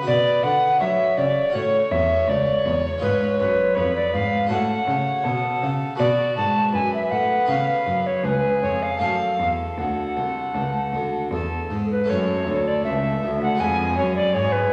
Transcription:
Already playing: violin B4
0.01 harpsichord B3 F#4 B4
0.06 harpsichord B2, cello B2, recorder D5
0.43 harpsichord D3, cello D3, recorder F#5
0.80 harpsichord F#3, cello F#3, violin C#5, recorder E5
1.17 harpsichord C#3, cello C#3, recorder D5
1.50 harpsichord C#4 F#4
1.55 cello A2, harpsichord A2, recorder C#5
1.91 cello E2, harpsichord E2, recorder E5
2.28 cello C#2, harpsichord C#2, recorder D5
2.66 cello E2, harpsichord E2
2.86 recorder C#5
2.98 harpsichord C#4 F4 G#4
3.02 cello G#2, harpsichord G#2, recorder B4
3.39 harpsichord F#2, cello F#2, recorder B4
3.75 harpsichord F2, cello F2, violin B4, recorder C#5
3.96 recorder D5
4.14 cello G#2, harpsichord G#2, recorder F5
4.46 harpsichord C#4 F#4 C#5, violin A4
4.51 cello A2, harpsichord A2, recorder F#5
4.87 cello C#3, harpsichord C#3, violin C#5
5.24 cello B2, harpsichord B2, violin A4
5.62 harpsichord C#3, cello C#3
5.95 harpsichord B3 F#4 D5, violin F#4, recorder D5
6.00 harpsichord B2, cello B2
6.37 harpsichord G#2, cello G#2, recorder A5
6.73 cello F#2, harpsichord F#2, violin B4, recorder G#5
6.94 recorder E5
7.11 cello A2, harpsichord A2, recorder F#5
7.45 cello C#3, harpsichord B3 C#4 C#5, recorder F5
7.50 harpsichord C#3
7.86 cello F#2, harpsichord F#2
8.07 recorder C#5
8.23 cello C#2, harpsichord C#2, violin G#4, recorder B4
8.62 cello F2, harpsichord F2, recorder C#5
8.83 recorder F5
8.98 cello F#2, harpsichord A3 C#4 C#5, violin A4, recorder F5
9.02 harpsichord F#2
9.40 cello E2, harpsichord E2
9.77 cello D2, harpsichord D2, recorder F#5
10.16 cello C2, harpsichord C2
10.55 cello C#2, harpsichord C#2
10.93 cello D2, harpsichord D2
11.31 cello E2, harpsichord E2, recorder A4
11.70 cello G#2, harpsichord G#2
11.91 recorder B4
12.04 harpsichord A3 C#4 C#5
12.09 harpsichord F#2, cello F#2, violin A4, recorder C#5
12.47 harpsichord D2, cello D2
12.68 recorder D5
12.84 cello C#2, harpsichord C#2, recorder E5
13.22 cello D2, harpsichord D2
13.42 recorder F#5
13.55 harpsichord G#3 C#4 B4
13.59 cello F2, harpsichord F2, violin G#4, recorder G#5
13.97 cello F#2, harpsichord F#2, recorder C#5
14.16 recorder D5
14.34 cello G#2, harpsichord G#2, violin G#4, recorder C#5
14.52 recorder B4

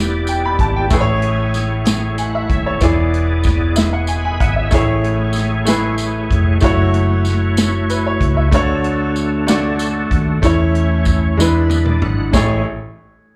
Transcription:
Already playing: fingered electric bass E1, upright piano E3 B3 E4 G4 D5, tonewheel organ B3 E4 G4 D5
0.27 upright piano G5, closed hi-hat, tambourine
0.45 upright piano B5
0.59 fingered electric bass G#1, upright piano A5, kick, closed hi-hat
0.76 upright piano G5
0.90 fingered electric bass A1, upright piano A2 A3 E4 G#4 B4, tonewheel organ A3 E4 G#4 C#5, kick, closed hi-hat, tambourine
1.00 upright piano C#5
1.22 closed hi-hat
1.54 snare, closed hi-hat, tambourine
1.85 snare, closed hi-hat, tambourine
2.18 tonewheel organ F#5, upright piano G#5, closed hi-hat, tambourine
2.35 upright piano E5
2.50 fingered electric bass D#1, tonewheel organ C#5 E5, kick, closed hi-hat
2.66 tonewheel organ A4 C#5, upright piano C#5
2.81 fingered electric bass E1, upright piano E3 B3 E4 G#4 D5, tonewheel organ B3 E4 G#4 D5, kick, closed hi-hat, tambourine
3.14 closed hi-hat
3.43 kick, snare, closed hi-hat, tambourine
3.76 upright piano E5, snare, closed hi-hat, tambourine
3.93 upright piano F#5, tonewheel organ C#6
4.07 tonewheel organ G#5 B5, upright piano G#5, closed hi-hat, tambourine
4.25 upright piano G#5
4.40 fingered electric bass G#1, tonewheel organ E5 G#5, upright piano F#5, kick, closed hi-hat
4.56 tonewheel organ C#5 E5, upright piano E5
4.70 fingered electric bass A1, upright piano A2 A3 E4 G#4 C#5, tonewheel organ A3 E4 G#4 C#5, kick, closed hi-hat, tambourine
5.04 closed hi-hat
5.33 closed hi-hat, tambourine
5.37 snare
5.65 upright piano A3 E4 G#4 B4, snare, closed hi-hat, tambourine
5.98 closed hi-hat, tambourine
6.31 fingered electric bass F1, kick, closed hi-hat
6.60 fingered electric bass F#1, upright piano A3 E4 F#4 C#5, tonewheel organ A3 E4 F#4 C#5, kick, closed hi-hat, tambourine
6.94 closed hi-hat
7.25 snare, closed hi-hat, tambourine
7.57 snare, closed hi-hat, tambourine
7.89 upright piano B4, closed hi-hat, tambourine
8.06 upright piano C#5
8.21 fingered electric bass C#2, kick, closed hi-hat
8.37 upright piano E5
8.51 fingered electric bass D2, upright piano D3 A3 D4 F#4 C#5, tonewheel organ A3 D4 F#4 A4, kick, closed hi-hat, tambourine
8.84 closed hi-hat
9.16 closed hi-hat, tambourine
9.47 upright piano A3 D4 F#4 D5, snare, closed hi-hat, tambourine
9.79 closed hi-hat, tambourine
10.11 fingered electric bass D#2, kick, closed hi-hat
10.42 fingered electric bass E2, upright piano E3 A3 C#4 E4 C#5, tonewheel organ A3 C#4 E4 C#5, kick, closed hi-hat, tambourine
10.75 closed hi-hat
11.05 kick, closed hi-hat, tambourine
11.37 fingered electric bass E2, upright piano E3 G#3 D4 E4 B4, tonewheel organ G#3 D4 E4 B4, snare, tambourine
11.69 tonewheel organ B4, high tom, tambourine
11.86 tonewheel organ D5, mid tom
12.02 fingered electric bass G#1, tonewheel organ F#5, mid tom
12.32 upright piano A1 A3 E4 G#4 C#5, fingered electric bass A1, tonewheel organ A3 E4 G#4 C#5, kick, snare, tambourine

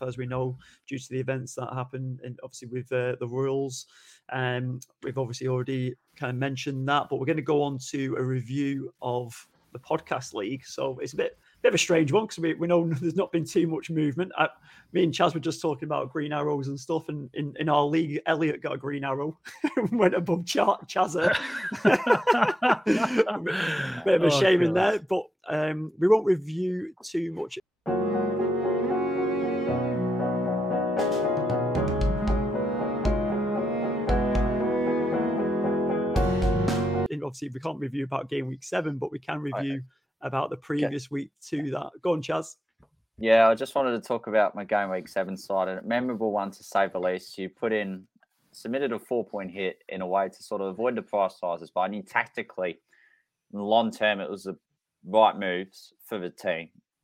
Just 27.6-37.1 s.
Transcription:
27.86 upright piano F#1 F#2 A#3 C#4 F4 F#4, cello F#3
28.01 cello G#3
28.12 upright piano A#3 C#4 F4 F#4
28.37 upright piano A#3 C#4 F4 G#4, cello A#3
28.51 cello A#3
28.63 upright piano A#3 C#4 F4 G#4
28.89 upright piano A#3 C#4 F4 F#4, cello C#4
29.16 upright piano A#3 C#4 F4 F#4
29.42 upright piano A#3 C#4 F4 F#4
29.67 upright piano B1 B2 B3 C#4 D#4 F#4
29.94 cello F#3
30.19 upright piano B3 C#4 D#4 F#4
30.45 upright piano B3 C#4 D#4 F#4
30.70 upright piano B3 C#4 D#4 F#4
30.97 upright piano B3 C#4 D#4 G#4, snare
31.11 snare
31.23 upright piano B3 C#4 D#4 F4
31.37 high tom
31.49 upright piano B3 C#4 D#4 F#4, mid tom
31.75 upright piano C#2 C#3 G#3 C#4 D#4 G#4, floor tom
31.88 floor tom
32.01 cello F#3, kick
32.17 cello G#3
32.27 upright piano G#3 C#4 D#4 G#4, kick
32.53 upright piano G#3 C#4 D#4 B4, cello A#3
32.79 upright piano G#3 C#4 D#4 G#4
33.04 upright piano G#3 C#4 D#4 F4, cello G#3, kick
33.30 upright piano G#3 C#4 D#4 G#4
33.56 upright piano G#3 C#4 D#4 G#4, cello A#3
33.82 upright piano G#3 C#4 D#4 G#4
34.07 upright piano E2 E3 G#3 B3 E4 F#4, cello G#3, kick
34.34 upright piano G#3 B3 E4 F#4, kick
34.60 upright piano G#3 B3 E4 F#4, cello B3
34.85 upright piano G#3 B3 E4 G#4
35.12 upright piano G#3 B3 E4 F#4, cello A#3
35.38 upright piano G#3 B3 E4 G#4, cello G#3
35.64 upright piano G#3 B3 E4 G#4
35.89 upright piano G#3 B3 E4 G#4
36.14 picked electric bass F#1, upright piano A#3 C#4 F4 F#4, kick, crash
36.19 cello F#3
36.41 cello F#3, upright piano A#3 C#4 F4 F#4, kick, snare
36.55 picked electric bass G#1
36.67 picked electric bass F#1, upright piano A#3 C#4 F4 F#4, cello A#3, snare, clap
36.93 upright piano A#3 C#4 F4 F#4

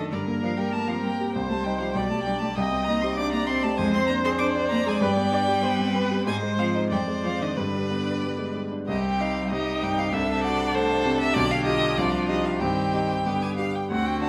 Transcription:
Already playing: grand piano F#2 A3 D4 A4, cello D#3, violin A4, viola A4
0.12 grand piano G2, cello D3, violin A#4 D5, viola A#4
0.27 grand piano A#3
0.42 cello F3, grand piano D4, violin F5
0.57 cello G3, grand piano G4, violin G5
0.72 cello A3, grand piano A#3, violin A5
0.87 cello F3, grand piano C4, violin F5
1.00 cello G3, grand piano A#3, violin G5
1.20 grand piano G4
1.35 grand piano C2, violin C5, viola C5
1.48 grand piano G3, cello A3, violin A5
1.63 cello G3, grand piano D#4, violin G5
1.79 cello F3, grand piano G4, violin F5
1.92 grand piano B1, cello G3, violin D5 G5
1.96 viola D5
2.10 grand piano G3, cello A3, violin A5
2.23 cello G3, violin G5
2.27 grand piano D4
2.40 cello A3, grand piano G4, violin A5
2.55 grand piano C2, cello G3, violin D#5 G5, viola D#5
2.73 grand piano C4
2.84 cello A#3, violin A#5
2.89 grand piano D#4
3.01 cello C4, grand piano G4, violin C6
3.15 grand piano C4, cello D4, violin D5 D6, viola D5
3.32 cello A#3, grand piano D4, violin A#5
3.47 cello C4, grand piano C4, violin C6
3.63 cello A3, grand piano G4, violin A5
3.76 grand piano F2, cello G#3, violin C5 G#5, viola C5
3.94 cello C4, grand piano C4, violin C6
4.07 grand piano D4, violin A#5
4.11 cello A#3
4.25 cello C4, grand piano G#4, violin C6
4.38 grand piano C4, cello D4, violin D5 D6
4.54 grand piano D4
4.70 cello A#3, grand piano C4, violin A#5
4.86 cello G#3, grand piano G#4, violin G#5
5.00 grand piano G2, cello G3, viola B4, violin G5
5.17 grand piano B3
5.32 grand piano D4, viola D5
5.48 grand piano G4
5.62 grand piano B3, violin B4, viola C5
5.79 grand piano C4
5.95 grand piano B3, viola B4
6.11 grand piano G4
6.26 grand piano G#2, cello G#3, viola C5, violin C5 G#5
6.43 grand piano G#3
6.58 cello F3, grand piano C4, violin F5
6.75 grand piano D#4
6.90 grand piano F2, cello G3, violin C5 G5, viola D5
7.08 grand piano G#3
7.23 cello F3, grand piano C4, violin F5
7.39 cello D#3, grand piano D4, violin D#5
7.56 grand piano G2, cello D3, violin B4 D5, viola B4
7.75 grand piano G3
7.91 grand piano B3
8.06 grand piano D4
8.23 grand piano G3
8.38 grand piano G#3
8.55 grand piano G3
8.72 grand piano D4
8.88 grand piano C2, cello G3, viola C4, violin G4 D#5
9.06 violin G5
9.20 grand piano D#4, violin F5
9.51 cello C3, grand piano G3, viola D#4, violin G4 D#5
9.82 grand piano G2, violin G5
9.99 violin F5
10.12 grand piano C2, viola D4, violin A4 E5
10.44 grand piano F#4, violin D5
10.74 grand piano A3, violin A4 C5
11.05 grand piano C3
11.20 violin E5
11.34 grand piano B1, cello D3, violin G4 D5
11.51 violin F5
11.65 grand piano F4 G4, violin D#5
11.97 grand piano C2, cello F3, viola D4, violin F4 D5
12.29 grand piano D#4 G4, violin D#5
12.45 violin F5
12.59 grand piano G2, cello D#3, viola C4, violin G4 G5
12.94 grand piano D#4 G4
13.25 grand piano G2, cello D3, viola B3, violin G4
13.42 violin G#5
13.57 grand piano D4 G4, violin F5
13.75 violin G5
13.90 grand piano D2, cello D3, viola C4, violin F#4 F#5
14.06 violin G5
14.22 grand piano D4 F#4, violin A5

